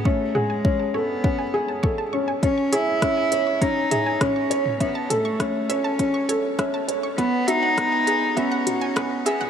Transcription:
<<
  \new Staff \with { instrumentName = "Synth arpeggio sound" } { \time 4/4 \key cis \minor \tempo 4 = 101 cis''16 r16 fis''16 gis''16 r16 a''16 cis''16 r16 fis''16 gis''16 r16 a''16 cis'''16 a''16 cis'''16 gis''16 | r16 cis'''16 cis''16 r16 e''16 gis''16 r16 cis'''16 cis''16 r16 e''16 gis''16 r16 cis'''16 cis''16 r16 | e''16 a''16 r16 cis'''16 cis''16 r16 e''16 a''16 r16 cis'''16 cis''16 r16 e''16 a''16 r16 cis'''16 | b'16 r16 e''16 fis''16 r16 gis''16 b'16 r16 e''16 fis''16 r16 gis''16 b'16 r16 e''16 fis''16 | }
  \new Staff \with { instrumentName = "Felt piano" } { \time 4/4 \key cis \minor cis'8 gis'8 cis'8 a'8 cis'8 gis'8 a'8 cis'8 | cis'8 gis'8 cis'8 cis''8 cis'8 gis'8 cis'8 cis''8 | cis'8 a'8 cis'8 cis''8 cis'8 a'8 cis'8 cis''8 | b8 fis'8 b8 gis'8 b8 fis'8 b8 gis'8 | }
  \new Staff \with { instrumentName = "Cello" } { \time 4/4 \key cis \minor a8 gis4 b4. r4 | cis'8 e'4. dis'4 cis'4 | b8 a4 cis'4. r4 | b8 dis'4. cis'4. b8 | }
  \new DrumStaff \with { instrumentName = "Drums" } \drummode { \time 4/4 bd8 toml8 bd4 bd4 bd4 | <hh bd>8 hh8 <hh bd ss>8 hh8 <hh bd>8 <hh toml>8 <hh bd ss toml>8 hh16 toml16 | <hh bd>8 <hh toml>8 <hh bd ss>8 hh8 <hh bd>8 hh8 <hh bd ss>8 hh8 | <hh bd>8 hh8 <hh bd ss>8 hh8 <hh bd>8 <hh toml>8 <hh bd ss toml>8 hh16 toml16 | }
>>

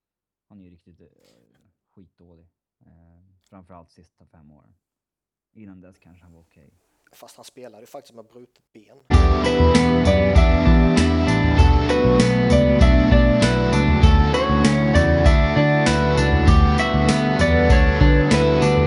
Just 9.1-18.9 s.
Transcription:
<<
  \new Staff \with { instrumentName = "Electric slide guitar" } { \time 4/4 \key b \minor \tempo 4 = 98 r8 b'4 d''8 e''4. r8 | r8 b'4 d''8 e''8 d''8 b'8. r16 | r8 cis''4 d''8 e''8 d''8 b'8. r16 | r8 e''4 d''8 cis''4 b'8. r16 | }
  \new Staff \with { instrumentName = "Ambient pad" } { \time 4/4 \key b \minor << { <e b g' fis''>1 | b1 | <e' fis''>1 | <d' a' b'>1 | } \\ { d'1 | a1~ | a1 | r1 | } >> }
  \new Staff \with { instrumentName = "Clean electric guitar" } { \time 4/4 \key b \minor g'8 e'8 b8 b8 d'8 d'8 e'8 d'8 | a'8 fis'8 b8 b8 d'8 d'8 e'8 d'8 | a'8 fis'8 cis'8 cis8 d'8 d'8 e'8 d'8 | g'8 fis'8 b8 b8 d'8 d'8 e'8 d'8 | }
  \new Staff \with { instrumentName = "Overdriven electric guitar" } { \time 4/4 \key b \minor <e, b, e d' e'>2 <e g d' e'>4 <e g d' e'>4 | <b, fis a d' fis'>2 <fis a d' fis'>4 <fis a d' fis'>4 | <d a cis' fis'>4. <a fis'>8 <d a fis'>4 <a cis' fis'>4 | <d g b fis'>2 <d g b fis'>4 <d g b fis'>4 | }
  \new Staff \with { instrumentName = "Picked electric bass" } { \clef bass \time 4/4 \key b \minor e,8 r16 e,16 e,8 fis,8 e,8 e8 e,8 a,,8 | b,,8 r16 b,,16 b,,8 cis,8 b,,8 b,8 b,,8 cis,8 | d,8 r16 d,16 d,8 e,8 d,8 d8 d,8 cis,8 | d,8 r16 d,16 d,8 e,8 d,8 d8 d,8 d,8 | }
  \new DrumStaff \with { instrumentName = "Drums" } \drummode { \time 4/4 <bd tamb tomfh>8 tamb16 tomfh16 <sn tamb>8 <tamb tomfh>8 <bd tamb tomfh>8 bd8 <sn tamb>8 tamb16 tomfh16 | <bd tamb tomfh>8 tamb8 <sn tamb>8 <tamb tomfh>8 <bd tamb tomfh>8 bd8 <sn tamb>8 tamb16 tomfh16 | <bd tamb tomfh>8 tamb8 <sn tamb>8 <tamb tomfh>8 <bd tamb tomfh>4 <sn tamb>8 tamb16 tomfh16 | <bd tamb tomfh>8 tamb8 <sn tamb>8 <tamb tomfh>8 <bd tamb tomfh>8 bd8 <sn tamb>8 tamb16 tomfh16 | }
>>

